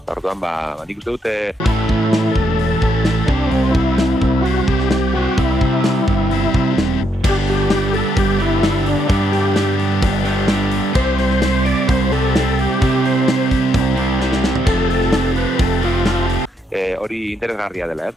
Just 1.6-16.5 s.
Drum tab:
CC |----------------|----------------|----------------|x---------------|
HH |o---o---o---o---|o---o---o---o---|o---o---o---o---|--o-o-o-o-o-o-o-|
SD |----o-------o---|----o------oo---|----o-------o---|----o-------o---|
FT |----------------|----------------|----------------|----------------|
BD |o-o---o---o---o-|--o---o---o-----|o-o---o---o-----|o-------o-------|

CC |----------------|x---------------|----------------|x---------------|
HH |o-o-o-o-o-o-o-o-|--o-o-o-o-o-o-o-|o-o-o-o-o-o-----|--o-o-o-o-o-o-o-|
SD |--o-o-------o---|--ooo-------o---|----o-------ooo-|---oo-------o---|
FT |----------------|----------------|---------------o|----------------|
BD |o-------o-------|o-------o-------|o-----o-o-------|o-------o-------|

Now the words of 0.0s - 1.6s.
Orduan, ba, ba, nik uste dute